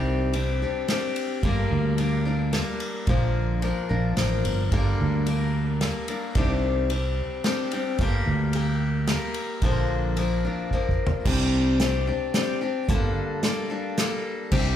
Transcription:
Already playing: fingered electric bass C2, steel-string acoustic guitar C3 D#3 G3 C4 D4 G4
0.33 steel-string acoustic guitar G3 C4 D4 G4, ride
0.62 steel-string acoustic guitar G3 C4 D4 G4
0.88 steel-string acoustic guitar G3 C4 D4 G4, snare, ride
1.16 ride
1.43 fingered electric bass G1, steel-string acoustic guitar G2 D3 G3 A#3 D4 A#4, kick, ride
1.71 fingered electric bass D2
1.98 steel-string acoustic guitar G3 A#3 D4 A#4, ride
2.25 steel-string acoustic guitar G3 A#3 D4 A#4
2.53 steel-string acoustic guitar G3 A#3 D4 A#4, snare, ride
2.80 ride
3.07 fingered electric bass A#1, steel-string acoustic guitar A#2 D3 F3 A#3 D4 A#4, kick, ride
3.62 steel-string acoustic guitar F3 A#3 D4 A#4, ride
3.89 fingered electric bass A#1, steel-string acoustic guitar F3 A#3 D4 A#4
4.17 fingered electric bass A1, steel-string acoustic guitar F3 A#3 D4 A#4, snare, ride
4.45 fingered electric bass G1, ride
4.72 fingered electric bass G1, steel-string acoustic guitar G2 D3 G3 A#3 D4 A#4, kick, ride
5.01 fingered electric bass D2
5.26 steel-string acoustic guitar G3 A#3 D4 A#4, ride
5.81 steel-string acoustic guitar G3 A#3 D4 A#4, snare, ride
6.08 steel-string acoustic guitar G3 A#3 D4 A#4, ride
6.35 fingered electric bass C2, steel-string acoustic guitar C3 D#3 G3 C4 D4 G4, kick, ride
6.90 steel-string acoustic guitar G3 C4 D4 G4, ride
7.44 steel-string acoustic guitar G3 C4 D4 G4, snare, ride
7.71 steel-string acoustic guitar G3 C4 D4 G4, ride
7.98 fingered electric bass G1, steel-string acoustic guitar G2 D3 G3 A#3 G4 A#4, kick, ride
8.26 fingered electric bass D2
8.53 steel-string acoustic guitar G3 A#3 G4 A#4, ride
9.07 steel-string acoustic guitar G3 A#3 G4 A#4, snare, ride
9.34 ride
9.62 fingered electric bass A#1, steel-string acoustic guitar A#2 D3 F3 A#3 D4 A#4, kick, ride
10.17 steel-string acoustic guitar F3 A#3 D4 A#4, ride
10.44 steel-string acoustic guitar F3 A#3 D4 A#4
10.71 steel-string acoustic guitar F3 A#3 D4 A#4, kick
10.89 kick
11.07 floor tom
11.25 fingered electric bass C2, steel-string acoustic guitar C3 G3 C4 D4 G4, kick, crash
11.80 steel-string acoustic guitar G3 C4 D4 G4, snare, closed hi-hat
12.07 steel-string acoustic guitar C4 D4 G4
12.34 steel-string acoustic guitar G3 C4 D4 G4, snare, closed hi-hat
12.61 steel-string acoustic guitar C4 D4 G4
12.89 fingered electric bass G1, steel-string acoustic guitar G2 D3 G3 A#3 D4 A4, kick, closed hi-hat
13.43 steel-string acoustic guitar G3 A#3 D4 A4, snare, closed hi-hat
13.70 steel-string acoustic guitar G3 A#3 D4 A4
13.98 steel-string acoustic guitar G3 A#3 D4 A4, snare, closed hi-hat
14.52 fingered electric bass C2, steel-string acoustic guitar C3 G3 C4 D4 G4, kick, crash

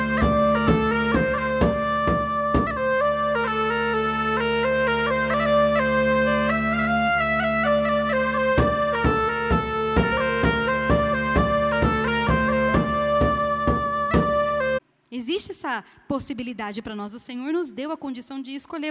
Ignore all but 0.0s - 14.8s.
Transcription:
Already playing: viola da gamba D2, soft synth lead C5
0.00 bagpipes C5, shawm C5
0.18 soft synth lead D5, bagpipes D5 E5
0.22 shawm D5, frame drum
0.45 frame drum
0.55 bagpipes A#4, soft synth lead A#4
0.67 bagpipes A4, soft synth lead A4, shawm A4, frame drum
0.91 soft synth lead A#4, bagpipes A#4, shawm A#4, frame drum
1.12 soft synth lead C5, bagpipes C5 D5, frame drum
1.16 shawm C5
1.34 shawm C5, bagpipes D5, frame drum
1.38 bagpipes C5, soft synth lead C5
1.61 soft synth lead D5, bagpipes D5, shawm D5, frame drum
2.07 frame drum
2.54 frame drum
2.67 bagpipes E5
2.71 bagpipes D5
2.77 bagpipes C5, soft synth lead C5, shawm C5
3.01 viola da gamba D2, soft synth lead D5, bagpipes D5, shawm D5
3.35 bagpipes A#4, shawm A#4, soft synth lead A#4
3.44 shawm A4, bagpipes A4 C5, soft synth lead A4
3.70 bagpipes A#4, soft synth lead A#4
3.93 soft synth lead A4, shawm A4, bagpipes A4
4.17 shawm A4
4.37 bagpipes A#4 C5, soft synth lead A#4, shawm A#4
4.63 shawm C5, soft synth lead C5, bagpipes C5
4.87 shawm A#4, soft synth lead A#4, bagpipes A#4
5.06 shawm C5, soft synth lead C5, bagpipes D5
5.11 bagpipes C5
5.30 shawm D5, soft synth lead D5, bagpipes D5 E5
5.40 bagpipes E5
5.46 shawm D5, bagpipes D5, soft synth lead D5
5.76 shawm C5, soft synth lead C5, bagpipes C5 E5
6.26 shawm D5, soft synth lead D5
6.48 shawm E5, bagpipes E5, soft synth lead E5
6.71 shawm F5, soft synth lead F5, bagpipes F5
6.79 bagpipes E5
6.86 soft synth lead F5, shawm F5, bagpipes F5
7.18 shawm E5, soft synth lead E5, bagpipes E5
7.40 shawm E5, soft synth lead E5, bagpipes F#5
7.44 bagpipes E5
7.63 shawm D5, soft synth lead D5, bagpipes D5 F#5
7.85 shawm D5, bagpipes E5
7.89 bagpipes D5, soft synth lead D5
8.10 shawm C5, soft synth lead C5, bagpipes C5 E5
8.34 soft synth lead C5, bagpipes C5 D5
8.57 viola da gamba D2, soft synth lead D5, shawm D5, bagpipes D5, frame drum
8.81 frame drum
8.92 shawm A#4, soft synth lead A#4, bagpipes A#4
9.04 soft synth lead A4, shawm A4, bagpipes A4, frame drum
9.27 soft synth lead A#4, bagpipes A#4, frame drum
9.50 soft synth lead A4, shawm A4, bagpipes A4, frame drum
9.73 soft synth lead A4, frame drum
9.96 shawm A#4, soft synth lead A#4, bagpipes A#4, frame drum
10.04 shawm A4
10.11 shawm A#4, soft synth lead C5
10.17 bagpipes C5 D5, frame drum
10.29 soft synth lead A#4
10.43 soft synth lead A#4, shawm A#4, bagpipes A#4, frame drum
10.67 soft synth lead C5, shawm C5, bagpipes C5, frame drum
10.73 soft synth lead C5
10.78 soft synth lead C5
10.90 soft synth lead D5, shawm D5, bagpipes D5, frame drum
11.13 soft synth lead C5, shawm C5, bagpipes C5, frame drum
11.36 soft synth lead D5, shawm D5, bagpipes D5, frame drum
11.59 frame drum
11.72 shawm A#4, bagpipes A#4
11.82 soft synth lead A4, shawm A4, bagpipes A4, frame drum
12.04 shawm A#4, soft synth lead A#4, bagpipes A#4 C5, frame drum
12.27 shawm C5, soft synth lead C5, bagpipes C5 D5, frame drum
12.49 shawm C5, soft synth lead C5, bagpipes C5 D5, frame drum
12.68 soft synth lead E5
12.74 shawm D5, bagpipes D5, soft synth lead D5, frame drum
12.97 frame drum
13.21 frame drum
13.45 frame drum
13.67 frame drum
14.11 viola da gamba D2, soft synth lead D5, shawm D5, bagpipes D5 E5, frame drum
14.60 soft synth lead C5, shawm C5, bagpipes C5

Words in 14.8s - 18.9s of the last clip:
Existe essa possibilidade para nós. O Senhor nos deu a condição de escolher.